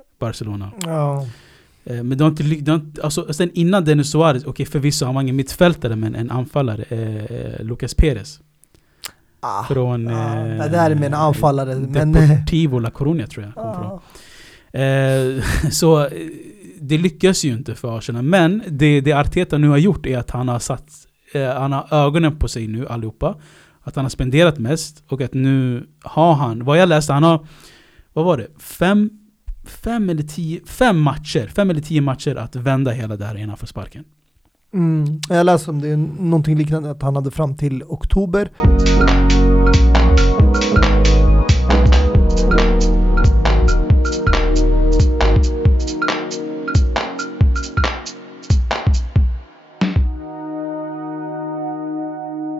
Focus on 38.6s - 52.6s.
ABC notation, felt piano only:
X:1
M:4/4
L:1/16
Q:"Swing 16ths" 1/4=137
K:Ebm
V:1 name="Felt piano"
[G,B,DB]3 [G,B,DB]12- [G,B,DB] | [A,CEc]3 [A,CEc]8- [A,CEc] [A,CEc] [A,C]3 | [G,B,EB]3 [G,B,EB]12- [G,B,EB] | z16 |
z16 | z16 | z16 | z16 |]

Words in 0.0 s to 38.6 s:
Barcelona. Ja. Eh, men det har inte, inte alltså, sen innan Dennis Suarez, okej okay, förvisso han var ingen mittfältare men en anfallare, eh, Lucas Perez. Ah, från... Ah, eh, det där är med en anfallare. Deportivo La Coruña tror jag ah. Eh, så det lyckas ju inte för Arsenal. Men det, det Arteta nu har gjort är att han har satt eh, han har ögonen på sig nu allihopa. Att han har spenderat mest och att nu har han, vad jag läste, han har, vad var det? Fem, fem eller tio, fem matcher, fem eller tio matcher att vända hela det här innan för sparken. Mm. Jag läste om det, någonting liknande att han hade fram till oktober.